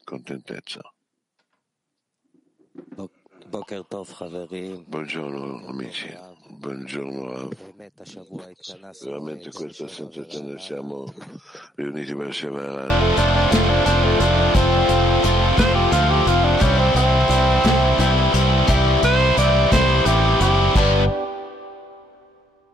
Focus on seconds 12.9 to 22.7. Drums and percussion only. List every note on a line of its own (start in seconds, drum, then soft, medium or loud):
13.17 closed hi-hat medium
13.52 snare loud
13.52 closed hi-hat medium
13.86 closed hi-hat medium
14.20 closed hi-hat medium
14.55 kick loud
14.55 closed hi-hat medium
14.89 closed hi-hat medium
15.24 closed hi-hat medium
15.58 kick medium
15.58 snare loud
15.58 closed hi-hat medium
15.92 closed hi-hat medium
16.27 closed hi-hat medium
16.61 kick loud
16.61 closed hi-hat medium
16.96 closed hi-hat medium
17.31 closed hi-hat medium
17.65 snare loud
17.65 closed hi-hat medium
17.99 closed hi-hat medium
18.34 closed hi-hat medium
18.69 kick loud
18.69 closed hi-hat loud
19.03 closed hi-hat medium
19.38 closed hi-hat medium
19.72 kick medium
19.72 snare loud
19.72 closed hi-hat loud
20.06 closed hi-hat medium
20.41 closed hi-hat medium
20.76 kick loud
20.76 crash medium